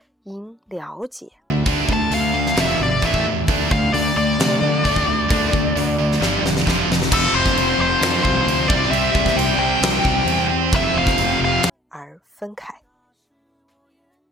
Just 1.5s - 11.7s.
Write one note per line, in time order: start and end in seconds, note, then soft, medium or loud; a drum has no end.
1.50 1.62 D2 medium
1.50 1.64 D3 medium
1.50 1.64 A3 medium
1.66 1.86 D2 medium
1.66 1.88 D3 medium
1.66 1.88 A3 medium
1.66 1.89 D4 medium
1.66 kick medium
1.66 open hi-hat soft
1.89 2.08 D2 medium
1.89 2.10 D3 medium
1.89 2.10 A3 medium
1.89 kick medium
1.93 2.12 A5 medium
2.11 2.51 D2 medium
2.11 2.32 D3 medium
2.11 2.32 A3 medium
2.11 2.59 F5 medium
2.11 open hi-hat medium
2.34 2.54 D3 medium
2.34 2.54 A3 medium
2.47 snare soft
2.56 2.76 F1 medium
2.56 2.78 F2 medium
2.56 2.78 C3 medium
2.56 2.79 F3 loud
2.56 snare loud
2.56 open hi-hat medium
2.60 2.80 E5 medium
2.79 2.99 G#1 medium
2.79 3.00 F2 medium
2.79 3.00 C3 medium
2.79 3.04 D5 medium
3.02 3.22 A1 medium
3.02 3.24 A2 medium
3.02 3.24 E3 loud
3.02 3.24 A3 medium
3.02 kick medium
3.02 open hi-hat soft
3.06 3.25 E5 medium
3.14 kick medium
3.23 3.44 E2 medium
3.23 3.46 A2 medium
3.23 3.46 E3 medium
3.48 3.68 D2 medium
3.48 3.69 D3 medium
3.48 3.70 A3 medium
3.48 3.70 D4 medium
3.48 kick loud
3.48 open hi-hat soft
3.71 3.91 D2 medium
3.71 3.91 D3 medium
3.71 3.91 A3 medium
3.71 3.93 F5 medium
3.71 kick medium
3.93 4.13 D2 medium
3.93 4.14 D3 medium
3.93 4.14 A3 medium
3.93 4.16 D5 medium
3.93 open hi-hat medium
4.16 4.36 D2 medium
4.16 4.37 D3 medium
4.16 4.37 A3 medium
4.16 6.62 D5 medium
4.39 4.58 C3 medium
4.39 4.59 D3 medium
4.39 4.59 A3 medium
4.39 snare loud
4.39 open hi-hat soft
4.61 4.81 D3 medium
4.61 4.82 A3 medium
4.83 5.04 D2 medium
4.83 5.05 D3 medium
4.83 5.05 A3 loud
4.83 5.05 D4 medium
4.83 kick medium
4.83 open hi-hat soft
4.96 kick medium
5.06 5.27 D2 medium
5.06 5.27 D3 medium
5.06 5.27 A3 medium
5.29 5.50 D2 medium
5.29 5.50 D3 medium
5.29 5.51 A3 medium
5.29 5.51 D4 medium
5.29 kick loud
5.29 open hi-hat soft
5.52 5.73 D2 medium
5.52 5.72 D3 medium
5.52 5.73 A3 medium
5.52 kick medium
5.76 6.15 D2 medium
5.76 5.96 D3 medium
5.76 5.96 A3 medium
5.76 open hi-hat medium
5.98 6.18 D3 medium
5.98 6.19 A3 medium
6.12 snare soft
6.20 6.41 G1 medium
6.20 6.41 G2 medium
6.20 6.42 D3 medium
6.20 6.42 G3 medium
6.20 snare medium
6.42 6.62 E1 medium
6.42 6.64 G2 medium
6.42 6.64 D3 medium
6.42 snare medium
6.57 snare medium
6.66 6.86 F1 medium
6.66 6.87 F2 medium
6.66 6.87 C3 medium
6.66 6.88 F3 medium
6.66 kick medium
6.66 snare medium
6.88 7.08 F1 medium
6.88 7.09 F2 medium
6.88 7.09 C3 medium
6.92 snare medium
7.02 snare medium
7.11 7.28 F1 medium
7.11 8.00 F2 medium
7.11 8.02 C3 medium
7.11 8.02 F3 medium
7.11 11.70 G4 loud
7.11 7.33 A4 medium
7.11 kick loud
7.11 crash loud
7.11 crash medium
7.15 8.70 F3 medium
7.15 11.70 C4 medium
7.33 7.50 F1 medium
7.33 7.80 C5 medium
7.46 kick medium
7.46 snare soft
7.56 7.73 F1 medium
7.56 crash medium
7.79 7.96 F1 medium
7.79 8.23 C5 medium
8.01 8.68 F2 medium
8.01 8.18 F2 medium
8.01 8.66 C3 loud
8.01 8.69 F3 medium
8.01 snare loud
8.01 crash medium
8.24 8.41 C2 medium
8.24 8.66 C5 medium
8.24 kick medium
8.46 8.71 D2 medium
8.46 crash medium
8.67 8.86 C2 medium
8.67 9.57 C3 medium
8.67 9.59 G3 medium
8.67 8.90 D5 medium
8.67 kick loud
8.71 9.58 C4 medium
8.71 10.72 D5 medium
8.91 9.09 C2 loud
8.91 9.38 E5 loud
8.91 crash medium
9.15 9.31 C2 medium
9.15 kick medium
9.26 kick medium
9.26 snare soft
9.36 9.53 C2 medium
9.36 9.57 G5 loud
9.36 crash medium
9.58 9.75 C2 medium
9.58 10.49 G3 medium
9.58 11.70 C4 medium
9.58 10.46 G5 medium
9.63 10.50 C3 medium
9.82 9.99 C2 medium
9.82 snare loud
9.82 crash medium
10.05 10.22 C2 medium
10.05 kick medium
10.25 10.74 E2 medium
10.25 crash medium
10.72 10.89 F1 medium
10.72 11.62 F2 loud
10.72 11.63 C3 medium
10.72 11.70 F3 medium
10.72 11.63 F3 loud
10.72 10.95 E5 loud
10.72 kick loud
10.72 crash medium
10.94 11.11 F1 medium
10.94 11.39 F5 medium
11.07 kick medium
11.07 snare soft
11.18 11.35 F1 loud
11.18 crash medium
11.41 11.57 F1 loud
11.41 11.70 F5 medium
11.63 11.70 F2 medium
11.63 11.70 C3 medium
11.63 snare loud
11.63 crash medium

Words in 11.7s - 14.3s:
而分开。